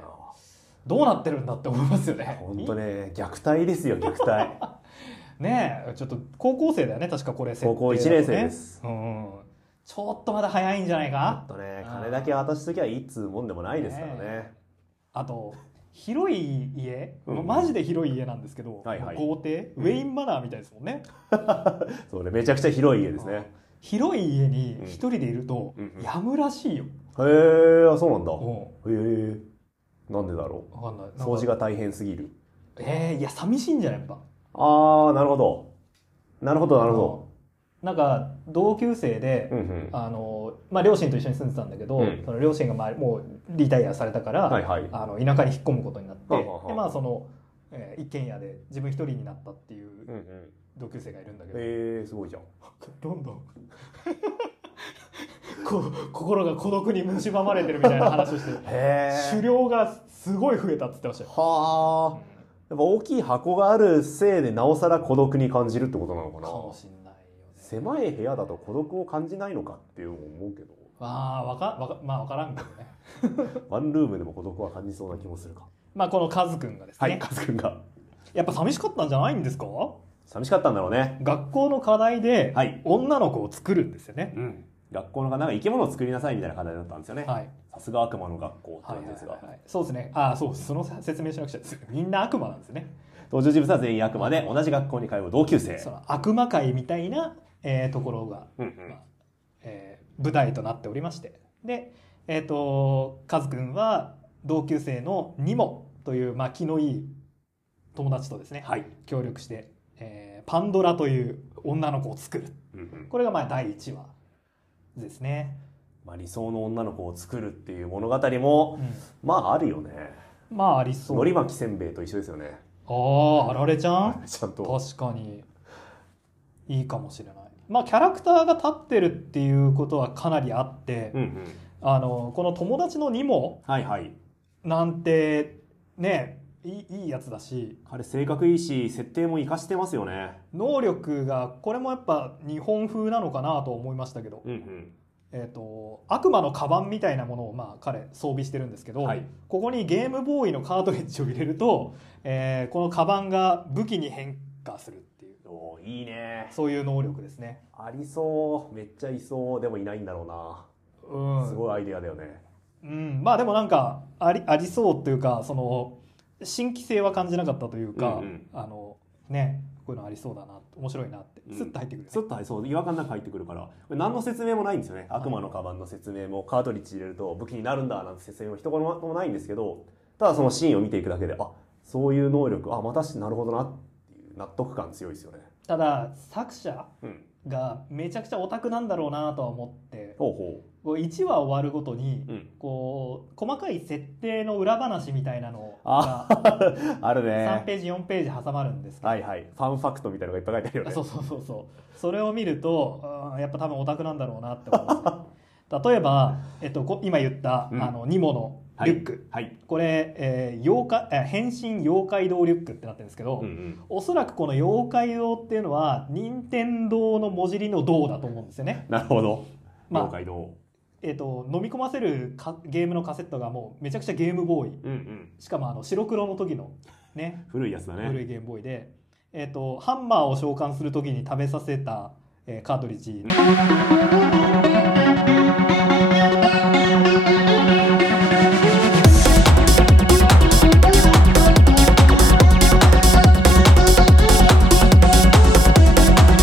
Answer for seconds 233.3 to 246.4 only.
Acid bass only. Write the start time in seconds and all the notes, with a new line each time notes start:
233.38 C#4
233.48 F#3
233.59 F#3
233.69 F#4
233.80 F#3
233.90 F#3
234.01 F#3
234.11 F#3
234.22 C#4
234.32 F#3
234.43 F#3
234.53 F#3
234.64 F#4
234.74 A3
234.85 F#3
234.95 F#3
235.06 C#4
235.16 F#3
235.27 F#3
235.37 F#4
235.48 F#3
235.58 F#3
235.69 F#3
235.79 F#3
235.90 C#4
236.00 F#3
236.11 F#3
236.21 F#3
236.32 F#4
236.42 A3
236.53 F#3
236.63 F#3
236.74 C#4
236.84 F#3
236.95 F#3
237.05 F#4
237.16 F#3
237.26 F#3
237.37 F#3
237.47 F#3
237.58 C#4
237.68 F#3
237.79 F#3
237.89 F#3
238.00 F#4
238.10 A3
238.21 F#3
238.31 F#3
238.41 F#3
238.52 G3
238.62 E3
238.73 F#3
238.83 A3
238.94 E3
239.04 F#3
239.15 F#3
239.25 C#4
239.36 F#3
239.46 F#3
239.57 F#3
239.67 F#4
239.78 A3
239.88 F#3
239.99 F#3
240.09 C#4
240.20 F#3
240.30 F#3
240.41 F#4
240.51 F#3
240.62 F#3
240.72 F#3
240.83 F#3
240.93 C#4
241.04 F#3
241.14 F#3
241.25 F#3
241.35 F#4
241.46 A3
241.56 F#3
241.67 F#3
241.77 C#4
241.88 F#3
241.98 F#3
242.09 F#4
242.19 F#3
242.30 F#3
242.40 F#3
242.51 F#3
242.61 C#4
242.72 F#3
242.82 F#3
242.93 F#3
243.03 F#4
243.14 A3
243.24 F#3
243.35 F#3
243.45 C#4
243.56 F#3
243.66 F#3
243.76 F#4
243.87 F#3
243.98 F#3
244.08 F#3
244.18 F#3
244.29 C#4
244.39 F#3
244.50 F#3
244.60 F#3
244.71 F#4
244.81 A3
244.92 F#3
245.02 F#3
245.13 C#4
245.23 F#3
245.34 F#3
245.44 F#4
245.55 F#3
245.65 F#3
245.76 F#3
245.86 F#3
245.97 C#4
246.07 F#3
246.18 F#3
246.28 F#3
246.39 F#4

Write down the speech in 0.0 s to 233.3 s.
あどうなってるんだって思いますよーね。本当ね虐待ですよ虐待。ねえちょっと高校生だよね確かこれ高校一年生です。うんうんちょっとまだ早いんじゃないちょかっとね金だけ渡しときゃいいっつうもんでもないですからね。ねあと広い家、うん。マジで広い家なんですけど、はいはい。豪邸、うんウェインマナーみたいですもんね。そうねめちゃくちゃ広い家ですね。広い家にうん一人でいるとうんうんやむらしいよ、へえあそうなんだ。うん。へえ。なんでだろわかんない。う掃除が大変すぎる。えー、いや寂しいんじゃないやっぱ。ああなるほど。なるほどなるほなんか同級生で、どうんうん。あのまあ、両親と一緒に住んでたんだけど、うん。その両親がまあもうリタイアされたから、はいはい。あの田舎に引っ込むことになって、はあはあはあ。でまあその、えー一軒家で自分一人になったっていううんうん。同級生がいるんだけど、へえすごいじゃん。どんどん。こ心が孤独に蝕まれてるみたいな話をして へ狩猟がすごい増えたって言ってましたよ。はあ。やっぱ大きい箱があるせいでなおさら孤独に感じるってことなのかかもなしんない。狭い部屋だと孤独を感じないのかっていうのも思うけど。ああわかわかまあわからんけどね。ワンルームでも孤独は感じそうな気もするか。まあこのカズくんがですね、はいカズくんが。やっぱ寂しかったんじゃないんですか？寂しかったんだろうね。学校の課題ではい。女の子を作るんですよね、うん。学校のなんか生き物を作りなさいみたいな課題だったんですよね、はい。さすが悪魔の学校ってはいはい感じですが、はいはい。そうですね。ああそうその説明しなくちゃ。で すみんな悪魔なんですね。登場人物は全員悪魔で同じ学校に通う同級生。その悪魔界みたいな、えーところが、うんうん。まあえー舞台となっておりまして。でえっ、とカズくんは同級生のニモという、まあ、気のいい友達とですね、はい、協力して、えーパンドラという女の子を作る。うんうん。これがまあ第1話 ですね、まあ、理想の女の子を作るっていう物語もうん。まああるよね。まあありそう。のり巻きせんべいと一緒ですよね。あああられちゃん？ちゃんと。確かに。いいかもしれないまあキャラクターが立ってるっていうことはかなりあって、うんうん。あのこの友達のニモはいはい。なんてねいいいいやつだし彼性格いいし設定も活かしてますよね。能力がこれもやっぱ日本風なのかなと思いましたけど、うんうん。えー、と悪魔のカバンみたいなものをまあ彼装備してるんですけど、はい。ここにゲームボーイのカートリッジを入れると、えーこのカバンが武器に変化するっていうおーいいね。そういう能力ですね。ありそう。めっちゃいそう。でもいないんだろううん。なすごいアイデアだよね。うん、まあでもなんかありありそうというかその新規性は感じなかったというか、うんうん。あのねこういうのありそうだな面白いなってうん。スッと入ってくる、ね。スッとはいそう。違和感なく入ってくるから。何の説明もないんですよね。悪魔のカバンの説明もカートリッジ入れると武器になるんだなんて説明も一言もないんですけどただそのシーンを見ていくだけであそういう能力あまたしなるほどなっ納得感強いですよね。ただ作者うん。がめちゃくちゃオタクなんだろうなとは思ってほうほこう1話終わるごとに、ううん。こう細かい設定の裏話みたいなのあが ある3ねページ4ページ挟まるんですけど、はいはい。ファンファクトみたいなのがいっぱい書いてあるよね。あ そうそうそうそう。それを見るとやっぱ多分オタクなんだろうなって思いますね。例えば、えっと、こ今言った、うん。あのニモのリュック、はい。これ、えー妖怪えー変身妖怪堂リュックってなってるんですけど、うんうん。おそらくこの妖怪堂っていうのは任天堂の文字りの堂だと思うんですよね。なるほど。まあ妖怪堂えっと飲み込ませるかゲームのカセットがもうめちゃくちゃゲームボーイ。うんうん。しかもあの白黒の時のね。古いやつだね。古いゲームボーイで、えっとハンマーを召喚する時に食べさせた、えーカートリッジうん。